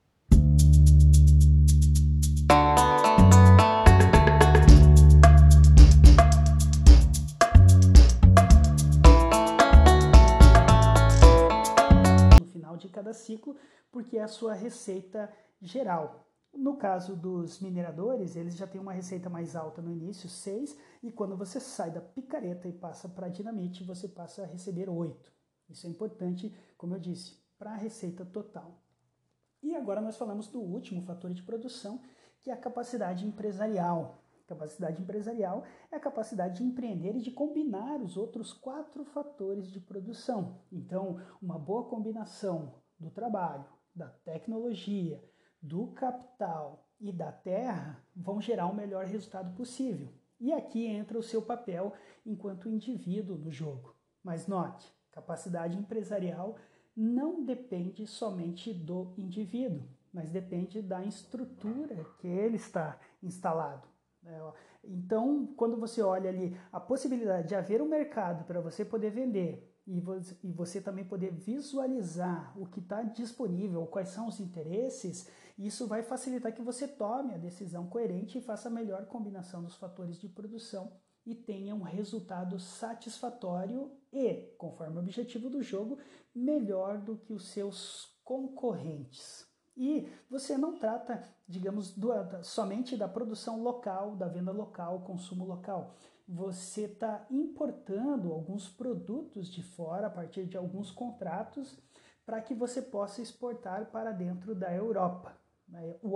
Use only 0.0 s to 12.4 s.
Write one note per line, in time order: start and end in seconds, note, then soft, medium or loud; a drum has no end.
0.32 2.86 D2 medium
0.32 cabasa soft
0.59 cabasa medium
0.73 cabasa soft
0.87 cabasa soft
1.00 cabasa soft
1.14 cabasa medium
1.27 cabasa soft
1.41 cabasa soft
1.68 cabasa medium
1.82 cabasa soft
1.95 cabasa soft
2.23 cabasa medium
2.37 cabasa soft
2.50 4.13 D3 medium
2.50 3.86 F#4 medium
2.50 cabasa soft
2.77 3.31 B3 medium
2.77 cabasa medium
2.98 cabasa soft
3.04 3.58 A3 medium
3.04 cabasa soft
3.18 3.54 F#2 medium
3.18 cabasa soft
3.31 4.40 B3 medium
3.31 cabasa medium
3.46 cabasa soft
3.59 4.13 A3 medium
3.59 cabasa soft
3.86 4.07 F#2 medium
3.86 4.41 F#4 medium
3.86 cross-stick soft
3.86 cabasa medium
4.00 cross-stick medium
4.00 cabasa soft
4.13 4.63 D2 medium
4.13 5.23 A3 medium
4.13 cross-stick medium
4.13 cabasa soft
4.27 cross-stick medium
4.41 5.23 F#4 medium
4.41 cross-stick medium
4.41 cabasa medium
4.55 cross-stick medium
4.55 cabasa soft
4.62 cabasa soft
4.68 7.22 D2 medium
4.68 kick loud
4.68 closed hi-hat medium
4.68 cabasa soft
4.76 cabasa soft
4.83 cabasa soft
4.97 cabasa medium
5.10 cabasa soft
5.23 snare medium
5.23 closed hi-hat medium
5.23 cabasa soft
5.37 cabasa soft
5.51 cabasa medium
5.64 closed hi-hat soft
5.64 cabasa soft
5.77 kick loud
5.77 closed hi-hat medium
5.77 cabasa soft
5.91 closed hi-hat soft
5.91 cabasa soft
6.04 kick medium
6.04 cabasa medium
6.18 snare medium
6.18 closed hi-hat soft
6.18 cabasa soft
6.32 closed hi-hat medium
6.32 cabasa soft
6.46 closed hi-hat soft
6.46 cabasa soft
6.60 cabasa medium
6.73 closed hi-hat soft
6.73 cabasa soft
6.87 kick loud
6.87 closed hi-hat medium
6.87 cabasa soft
7.01 cabasa soft
7.14 cabasa medium
7.28 cabasa soft
7.41 snare medium
7.41 closed hi-hat medium
7.41 cabasa soft
7.55 7.90 F#2 medium
7.55 cabasa soft
7.69 cabasa medium
7.82 closed hi-hat soft
7.82 cabasa soft
7.95 kick loud
7.95 closed hi-hat medium
7.95 cabasa soft
8.09 closed hi-hat soft
8.09 cabasa soft
8.23 8.44 F#2 medium
8.37 snare medium
8.37 closed hi-hat soft
8.37 cabasa medium
8.50 8.99 D2 medium
8.50 closed hi-hat medium
8.50 cabasa soft
8.64 closed hi-hat soft
8.64 cabasa soft
8.78 cabasa medium
8.92 cabasa soft
9.04 11.21 E3 medium
9.04 kick loud
9.04 closed hi-hat medium
9.04 cabasa soft
9.20 cabasa soft
9.32 10.13 A3 medium
9.32 cabasa medium
9.47 cabasa soft
9.59 10.39 C#4 medium
9.59 snare medium
9.59 closed hi-hat medium
9.59 cabasa soft
9.73 10.09 D2 medium
9.73 cabasa soft
9.86 12.03 F#4 medium
9.86 cabasa medium
10.01 closed hi-hat soft
10.01 cabasa soft
10.13 10.68 A3 medium
10.13 kick loud
10.13 closed hi-hat medium
10.13 cabasa soft
10.28 closed hi-hat soft
10.28 cabasa soft
10.40 10.62 A1 medium
10.40 10.94 C#4 medium
10.40 kick loud
10.40 cabasa medium
10.55 snare medium
10.55 closed hi-hat soft
10.55 cabasa soft
10.68 11.31 A1 medium
10.68 11.50 A3 medium
10.68 closed hi-hat medium
10.68 cabasa soft
10.82 closed hi-hat soft
10.82 cabasa soft
10.96 11.76 C#4 medium
10.96 cabasa medium
11.10 closed hi-hat soft
11.10 cabasa soft
11.12 closed hi-hat soft
11.14 closed hi-hat soft
11.16 closed hi-hat soft
11.19 closed hi-hat soft
11.21 11.50 E3 medium
11.21 kick loud
11.21 closed hi-hat soft
11.23 closed hi-hat medium
11.23 cabasa soft
11.38 cabasa soft
11.50 12.31 A3 medium
11.65 cabasa medium
11.77 12.38 C#4 medium
11.77 snare medium
11.77 closed hi-hat medium
11.77 cabasa soft
11.90 12.26 F#2 medium
12.04 12.38 F#4 medium
12.04 cabasa medium
12.18 closed hi-hat soft
12.18 cabasa soft
12.31 12.38 A1 medium
12.31 12.38 A3 medium
12.31 kick loud
12.31 closed hi-hat medium
12.31 cabasa soft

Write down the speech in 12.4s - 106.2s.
no final de cada ciclo, porque é a sua receita geral. No caso dos mineradores, eles já têm uma receita mais alta no início, 6, e quando você sai da picareta e passa para a dinamite, você passa a receber 8. Isso é importante, como eu disse, para a receita total. E agora nós falamos do último fator de produção, que é a capacidade empresarial. Capacidade empresarial é a capacidade de empreender e de combinar os outros quatro fatores de produção. Então, uma boa combinação do trabalho, da tecnologia, do capital e da terra vão gerar o melhor resultado possível. E aqui entra o seu papel enquanto indivíduo no jogo. Mas note, capacidade empresarial não depende somente do indivíduo, mas depende da estrutura que ele está instalado. Né? Então, quando você olha ali a possibilidade de haver um mercado para você poder vender e você também poder visualizar o que está disponível, quais são os interesses, isso vai facilitar que você tome a decisão coerente e faça a melhor combinação dos fatores de produção e tenha um resultado satisfatório e, conforme o objetivo do jogo, melhor do que os seus concorrentes. E você não trata, digamos, do, somente da produção local, da venda local, consumo local. Você está importando alguns produtos de fora a partir de alguns contratos para que você possa exportar para dentro da Europa. O